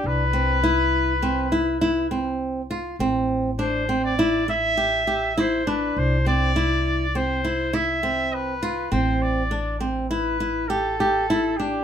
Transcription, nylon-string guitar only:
X:1
M:5/4
L:1/8
Q:1/4=101
K:Am
V:1 name="Nylon-string guitar"
D C E2 C E E C2 F | C2 D C E E G G E D- | D C E2 C E E C2 F | C2 D C E E G G E D |]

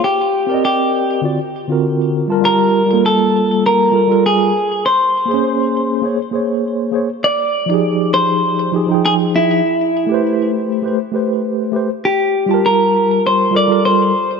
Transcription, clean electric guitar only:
X:1
M:4/4
L:1/8
Q:"Swing 16ths" 1/4=100
K:Dphr
V:1 name="Clean electric guitar"
G2 G2 z4 | [K:Bblyd] B2 A2 B2 _A2 | c4 z4 | d3 c2 z _A E- |
E3 z4 z | G2 B2 c d c2 |]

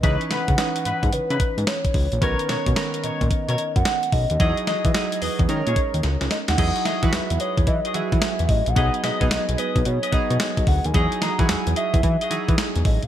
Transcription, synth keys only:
X:1
M:4/4
L:1/16
Q:"Swing 16ths" 1/4=110
K:Elyd
V:1 name="Synth keys"
[E,CDB]4 [E,CDB]6- [E,CDB] z4 z | [D,B,CA]4 [D,B,CA]6- [D,B,CA] z4 z | [F,DEG]4 [F,DEG]4 [G,CDA]6- [G,CDA] z | [F,DEG]3 [F,EFB]6 z [F,EFG]4- [F,EFG] z |
[F,B,DG]3 [F,B,DG]6 z [F,B,DG]4- [F,B,DG] z | [F,DEG]3 [F,EFG]6 z [F,DEG]4- [F,DEG] z |]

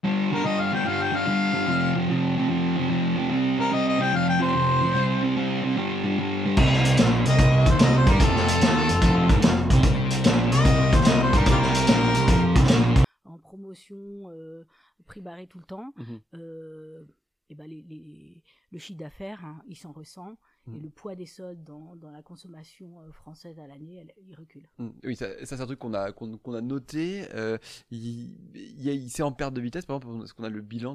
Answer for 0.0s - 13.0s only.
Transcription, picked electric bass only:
X:1
M:4/4
L:1/8
Q:"Swing" 1/4=147
K:Gdor
V:1 name="Picked electric bass" clef=bass
z8 | z8 | z8 | z8 |
C,,2 B,,, C,, C,, _E,, C,, G,, | F,,,2 _E,, F,,, F,,, _A,,, F,,, C,, | C,,2 B,,, C,, C,, _E,, C,, G,, | C,,2 B,,, C,, F,, C,, B,,, C,, |]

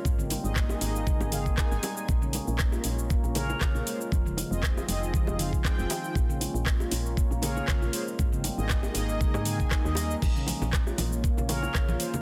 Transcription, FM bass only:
X:1
M:4/4
L:1/16
Q:"Swing 16ths" 1/4=118
K:Bbm
V:1 name="FM bass" clef=bass
A,,,2 z A,,,2 z A,,,2 z A,,,2 z2 A,,, z2 | B,,,2 z B,,,2 z B,,,2 z B,,,2 z2 B,,, z2 | F,,,2 z F,,,2 z F,,,2 z F,,,2 z2 F,,, z2 | B,,,2 z B,,,2 z B,,,2 z B,,,2 z2 B,,, z2 |
A,,,2 z A,,,2 z A,,,2 z A,,2 z2 E,,2 z | B,,,2 z B,,,2 z B,,,2 z B,,,2 z2 B,,, z2 |]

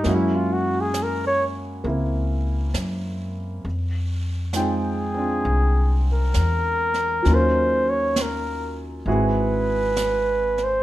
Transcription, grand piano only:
X:1
M:4/4
L:1/8
Q:"Swing" 1/4=66
K:Fdor
V:1 name="Grand piano"
[^G,^A,^C=E^F]4 [A,=CE]4 | z2 [A,CEFg] [CDF]4- [CDF] | [_G,_DEFB]4 [A,C=E_GA]4 |]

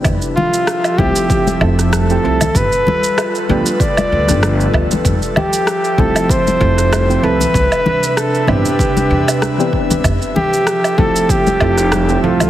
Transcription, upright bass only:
X:1
M:4/4
L:1/16
Q:"Swing 16ths" 1/4=96
K:Flyd
V:1 name="Upright bass" clef=bass
F,,, z4 z C,, z3 F,,,3 z C,, z | G,,, z4 z D,, z3 D,, G,,,2 z D,, z | F,,, z4 z C,, z3 F,,,3 z C,, z | C,, z4 z G,,, z3 E,, z4 z |
F,,, z4 z C,, z3 F,,,3 z C,, z |]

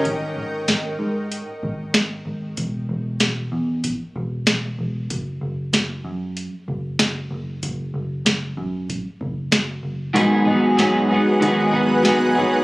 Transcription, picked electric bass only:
X:1
M:4/4
L:1/16
Q:1/4=95
K:G#m
V:1 name="Picked electric bass" clef=bass
G,,,2 G,,,2 G,,,2 G,,3 z G,,,2 G,,,2 G,,,2 | E,,,2 E,,,2 E,,,2 E,,3 z E,,,2 E,,,2 E,,,2 | F,,,2 F,,,2 F,,,2 F,,3 z F,,,2 F,,,2 F,,,2 | F,,,2 F,,,2 F,,,2 F,,3 z F,,,2 F,,,2 F,,,2 |
G,,,2 G,,,2 G,,,2 G,,3 z G,,,2 G,,,2 G,,,2 |]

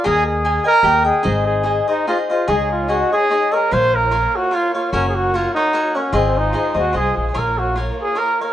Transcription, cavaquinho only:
X:1
M:3/4
L:1/8
Q:"Swing" 1/4=147
K:Ab
V:1 name="Cavaquinho"
[ABea]2 [ABea] [Bea] [GBeg] [Beg] | [EAce]2 [EAce] [Ace] [EAce] [Ace] | [K:Db] [EAde]2 [EAde] [Ade] [EAde] [Ade] | [FBdf]2 [FBdf]2 [FBdf] [Bdf] |
[GBdg]2 [GBdg] [Bdg] [GBdg] [Bdg] | [FAce]2 [FAce] [Ace] [FAce]2 | [FBdf]2 [FBdf]2 [FBdf] [Bdf] |]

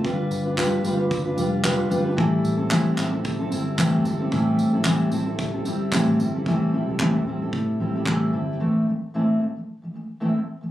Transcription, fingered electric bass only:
X:1
M:4/4
L:1/16
Q:"Swing 16ths" 1/4=112
K:Am
V:1 name="Fingered electric bass" clef=bass
G,,,2 G,,,3 z G,,,4 F,,,4 G,,,2 | A,,,2 A,,,3 z A,,,4 G,,,4 G,,,2 | A,,,2 A,,,3 z A,,,4 G,,,3 A,,, G,,,2 | A,,,3 B,,, E,,2 A,,,2 A,,2 A,,,4 G,,,2 |
z16 |]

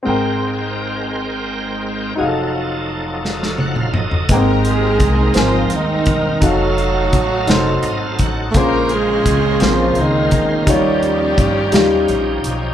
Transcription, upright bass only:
X:1
M:6/8
L:1/8
Q:3/8=57
K:Ab
V:1 name="Upright bass" clef=bass
A,,,6 | F,,,6 | A,,,2 C,, A,,, E,,, _F,,, | F,,,2 =A,,, F,,, _A,,, =A,,, |
B,,,2 D,, B,,, D,, =D,, | E,,2 G,, E,, B,,, _C,, |]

